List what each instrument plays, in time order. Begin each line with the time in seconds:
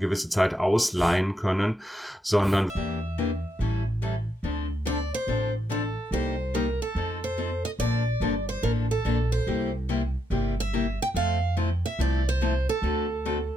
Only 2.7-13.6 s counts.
Already playing: steel-string acoustic guitar E5
2.75 upright bass E2, steel-string acoustic guitar E3 A#3 D4 G4
3.18 steel-string acoustic guitar E3 A#3 D4 G4
3.59 upright bass A1, steel-string acoustic guitar E3 G3 C#4 E4 A4
4.02 steel-string acoustic guitar E3 G3 C#4 E4 A4
4.43 upright bass D2, steel-string acoustic guitar D3 F3 C4 D4 A4
4.85 steel-string acoustic guitar D3 F3 C4 D4 A4 D5
5.14 steel-string acoustic guitar C5
5.27 upright bass A1, steel-string acoustic guitar D3 F3 C4 D4 A4
5.69 steel-string acoustic guitar D3 F3 C4 D4 A4
6.11 upright bass C2, steel-string acoustic guitar C3 G3 A#3 D#4 G4 C5
6.54 steel-string acoustic guitar C3 G3 A#3 D#4 G4 A#4
6.82 steel-string acoustic guitar A4
6.95 upright bass F2, steel-string acoustic guitar F3 C4 D#4 A4
7.24 steel-string acoustic guitar C5
7.38 steel-string acoustic guitar F3 C4 D#4 A4
7.65 steel-string acoustic guitar D#5
7.79 upright bass A#1, steel-string acoustic guitar D3 F3 A#3 D4 A4 D5
8.20 upright bass G1, steel-string acoustic guitar D3 F3 A#3 D4 A4
8.49 steel-string acoustic guitar C5
8.63 upright bass A1, steel-string acoustic guitar D3 F3 A#3 D4 A4 A#4
8.91 steel-string acoustic guitar A4
9.05 upright bass A#1, steel-string acoustic guitar D3 F3 A#3 D4 A4
9.32 steel-string acoustic guitar C5
9.47 upright bass C2, steel-string acoustic guitar C3 G3 A#3 E4 G4
9.89 steel-string acoustic guitar C3 G3 A#3 E4 G4
10.30 upright bass G1, steel-string acoustic guitar C3 G3 A#3 E4 G4
10.60 steel-string acoustic guitar E5
10.73 steel-string acoustic guitar C3 G3 A#3 E4 G4
11.02 steel-string acoustic guitar G5
11.14 upright bass F2, steel-string acoustic guitar F3 A3 C4 E4 A4 F5
11.57 steel-string acoustic guitar F3 A3 C4 E4 A4
11.86 steel-string acoustic guitar E5
11.99 upright bass C2, steel-string acoustic guitar F3 A3 C4 E4 A4 D5
12.29 steel-string acoustic guitar C5
12.41 steel-string acoustic guitar F3 A3 C4 E4 A4
12.69 steel-string acoustic guitar A4
12.82 upright bass D2, steel-string acoustic guitar D3 A3 C4 F#4 A4
13.25 steel-string acoustic guitar D3 A3 C4 F#4 A4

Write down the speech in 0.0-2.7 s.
gewisse Zeit ausleihen können, sondern